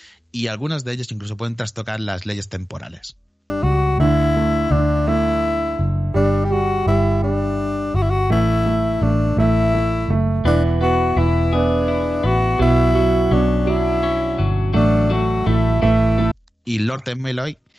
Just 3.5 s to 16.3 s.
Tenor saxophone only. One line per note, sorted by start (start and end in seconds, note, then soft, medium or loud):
3.50 3.64 D4 medium
3.63 3.99 F#4 medium
4.00 4.73 E4 medium
4.71 5.09 D4 medium
5.08 5.88 E4 medium
6.16 6.46 D4 medium
6.44 6.53 G4 medium
6.52 6.87 F#4 medium
6.87 7.20 E4 medium
7.24 7.97 D4 medium
7.95 8.04 F#4 medium
8.02 8.12 E4 medium
8.10 8.31 F#4 medium
8.32 9.04 E4 medium
9.02 9.38 D4 medium
9.39 10.14 E4 medium
10.47 10.62 D4 medium
10.82 11.20 F#4 medium
11.18 11.56 E4 medium
11.55 12.27 D4 medium
12.26 12.61 F#4 medium
12.61 13.34 E4 medium
13.33 13.71 D4 medium
13.69 14.49 E4 medium
14.75 15.14 D4 medium
15.13 15.49 F#4 medium
15.47 15.81 E4 medium
15.82 16.32 E4 medium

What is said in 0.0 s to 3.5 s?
y algunos de ellos incluso pueden trastocar las leyes temporales.